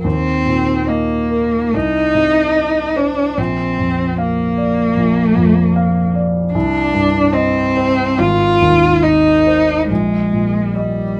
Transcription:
0.04 grand piano D#2, cello C4
0.46 grand piano A#2
0.87 cello A#3, grand piano D#5
1.30 grand piano A#4
1.74 grand piano C2, cello D#4
2.15 grand piano C3
2.56 grand piano D#5
2.96 cello D4, grand piano C5
3.37 grand piano A#1, cello C4
3.79 grand piano F2
4.17 cello A#3, grand piano F5
4.58 grand piano D5
4.97 grand piano A#1
5.36 grand piano F2
5.76 grand piano F5
6.15 grand piano D5
6.53 grand piano C2, cello D4
6.94 grand piano G2
7.33 cello C4, grand piano D#5
7.77 grand piano C5
8.19 grand piano G#1, cello F4
8.62 grand piano D#2
9.03 cello D#4, grand piano D#5
9.47 grand piano C5
9.88 grand piano A#1, cello G#3
10.32 grand piano A#2
10.74 cello G3, grand piano D#5

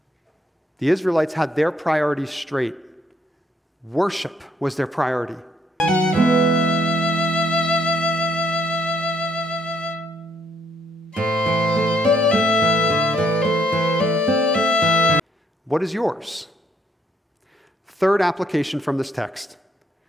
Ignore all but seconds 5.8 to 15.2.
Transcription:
Already playing: nylon-string guitar D#3
5.88 nylon-string guitar F#3, violin F#5
6.14 nylon-string guitar E3 G#3 B3, violin E5
11.16 nylon-string guitar A2, violin C5
11.46 nylon-string guitar E3
11.76 nylon-string guitar A3
12.05 nylon-string guitar C4, violin D5
12.32 nylon-string guitar A3, violin E5
12.62 nylon-string guitar E3
12.90 nylon-string guitar D3
13.16 nylon-string guitar E3, violin D5
13.42 nylon-string guitar A3, violin C5
13.72 nylon-string guitar E3
14.00 nylon-string guitar A3, violin D5
14.28 nylon-string guitar C4
14.55 nylon-string guitar A3, violin E5
14.82 nylon-string guitar E3
15.09 nylon-string guitar D3

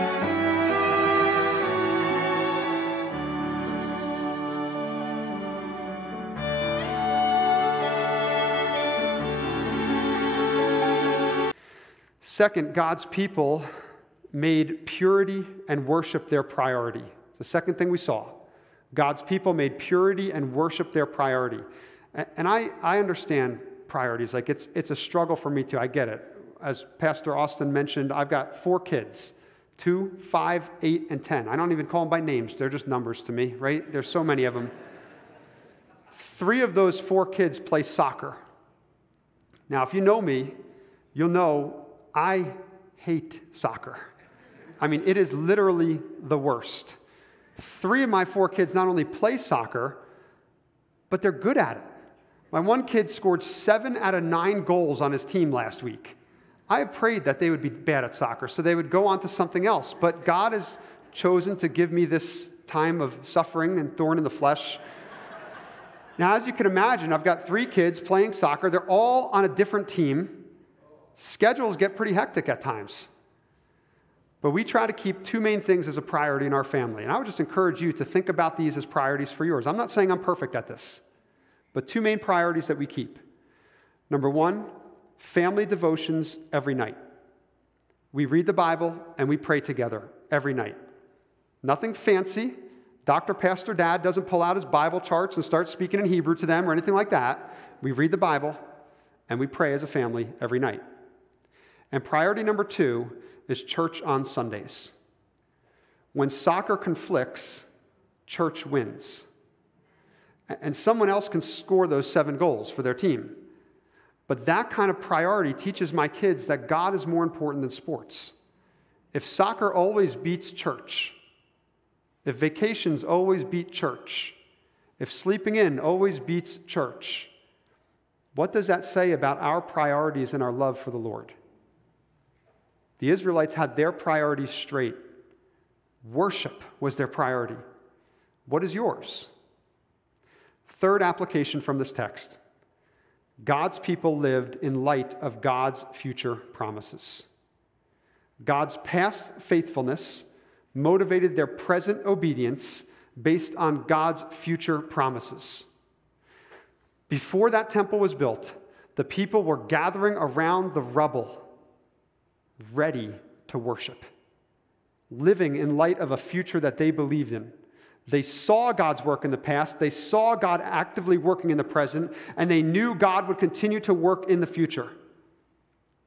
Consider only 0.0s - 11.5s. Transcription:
Already playing: grand piano F#2 F#3 A3 A4, viola F#3, cello C#4, violin F#5 A5
0.00 grand piano F#4
0.21 grand piano G2, viola E3, cello E4, violin E5 G5
0.45 grand piano G3
0.68 grand piano B3, cello G4
0.91 grand piano E4
1.14 grand piano G4
1.38 grand piano B4
1.61 grand piano A2, cello F#4, violin C#5 A5
1.87 grand piano E3
2.10 grand piano C#4
2.36 grand piano E4
2.60 cello E4, grand piano G4
2.86 grand piano C#5
3.12 grand piano D2, viola F#3, cello D4, violin D5 F#5
3.39 grand piano A2
3.67 grand piano A3
3.92 grand piano D4
4.18 grand piano F#4
4.48 grand piano A4
4.75 viola A3, grand piano D5
5.01 grand piano F#5
5.30 viola G3, grand piano D5
5.58 grand piano F#4
5.86 viola F#3, grand piano D4
6.12 grand piano A3
6.36 grand piano D2, viola D4, violin A4 D5
6.61 grand piano A2
6.86 grand piano A3, violin F#5
7.10 grand piano D4
7.34 grand piano F#4
7.59 grand piano A4
7.81 cello A4, grand piano D5, violin E5
8.04 grand piano F#5
8.27 grand piano D5
8.51 grand piano F#4
8.73 grand piano D4, violin D5
8.97 grand piano A3
9.20 grand piano D2, cello F#4, violin G4 A4
9.24 viola C#4
9.44 grand piano A2
9.66 grand piano A3
9.90 grand piano C#4
10.15 grand piano G4
10.37 grand piano A4
10.59 cello E4, grand piano C#5
10.82 grand piano G5
11.05 cello F#4, grand piano C#5
11.30 grand piano G4

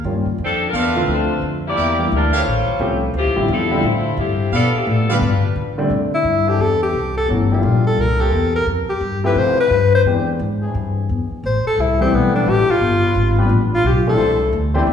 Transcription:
0.04 upright bass G2, grand piano D#3 G3 A#3 C#4 F4
0.26 muted upright bass stroke
0.38 upright bass F2
0.43 saxophone section F3 C4 D4 A4
0.69 saxophone section A#4
0.73 upright bass E2, saxophone section A3 D4 F4 B4, trumpet section C4 A4 D5 F5
0.96 grand piano D3 F3 A3 C4 F4
1.07 upright bass D2
1.11 saxophone section A3 D4 F4 C5
1.42 upright bass F2
1.67 saxophone section A#3 E4 G4 D5
1.77 upright bass E2, trumpet section G4 A#4 D5 E5
1.99 grand piano E3 G3 A#3 D4 G4
2.12 upright bass D2, saxophone section G3 D4 E4 A#4
2.33 saxophone section G3 F4 C5 C#5, trumpet section G4 A4 C#5 F5
2.46 upright bass A1
2.68 muted upright bass stroke
2.79 upright bass C2, grand piano F3 A3 C4 C#4 G4
3.14 upright bass D2, saxophone section F3 C4 E4 G4
3.25 upright bass C2
3.36 upright bass A1, grand piano D3 F3 G3 C4 E4
3.48 upright bass E2, saxophone section C4 E4 F4 A4
3.71 grand piano D3 F3 G3 C4 E4
3.83 upright bass A2, saxophone section A3 E4 F4 C5
4.17 upright bass G2, saxophone section F3 C4 E4 G4
4.52 upright bass B2, saxophone section F3 B3 D4 A4, trumpet section A4 B4 D5 F5
4.74 saxophone section E3 A3 C4 G4, muted upright bass stroke
4.86 upright bass A2, saxophone section F3 B3 D4 A4
5.09 grand piano D3 F3 G3 B3 F4, saxophone section G3 D4 F4 B4, trumpet section G4 B4 D5 F5
5.21 upright bass G2
5.44 muted upright bass stroke
5.56 upright bass D3
5.78 grand piano D3 G3 A3 C4 D4
5.90 upright bass C3
6.14 alto saxophone E4
6.24 upright bass G2
6.46 trombone section E3 C4 D4 A4, alto saxophone G4
6.58 upright bass E2, alto saxophone A4
6.83 alto saxophone G4
6.93 upright bass C2
7.17 alto saxophone A4
7.28 upright bass G1, grand piano E3 F#3 A3 C#4 F#4
7.51 grand piano F3 G3 A#3 D4 G4, alto saxophone F4
7.63 upright bass A#1
7.87 alto saxophone A4
7.98 upright bass C2, alto saxophone A#4
8.19 trombone section E3 A#3 C4 G4, alto saxophone A4
8.32 upright bass E2
8.56 alto saxophone A#4
8.66 upright bass F2
8.88 alto saxophone G4, muted upright bass stroke
9.01 upright bass G2
9.24 grand piano F3 A3 C4 E4 G4, trombone section F3 A3 E4 G4, alto saxophone B4
9.35 upright bass C3, alto saxophone C5
9.60 alto saxophone B4
9.70 upright bass G2
9.95 alto saxophone C5
10.05 upright bass E2, grand piano E3 G#3 C4 D4 G4
10.39 upright bass G#2
10.62 trombone section E3 C4 D4 G#4
10.75 upright bass G2
11.09 upright bass E2
11.31 muted upright bass stroke
11.44 upright bass A1, alto saxophone C5
11.65 alto saxophone A4, muted upright bass stroke
11.77 upright bass C2, alto saxophone E4
12.00 grand piano E3 G3 A3 C4 G4, alto saxophone C4
12.12 upright bass B1, alto saxophone B3
12.33 trombone section G3 C4 E4 A4, alto saxophone D4
12.46 upright bass A1, alto saxophone G4
12.68 alto saxophone F4, muted upright bass stroke
12.80 upright bass G1
13.03 trombone section G3 D4 F4 B4
13.15 upright bass G#1
13.38 grand piano F3 G3 B3 D4 G4, trombone section G3 D4 F4 B4
13.49 upright bass A1
13.74 alto saxophone F4
13.83 upright bass B1
13.87 alto saxophone G4
14.07 grand piano E3 A3 C4 D4 G4, alto saxophone A4
14.17 upright bass C2, trombone section A3 D4 E4 C5
14.53 upright bass D2
14.74 grand piano E3 A3 C4 D4 G4, trombone section A3 D4 E4 C5
14.87 upright bass E2

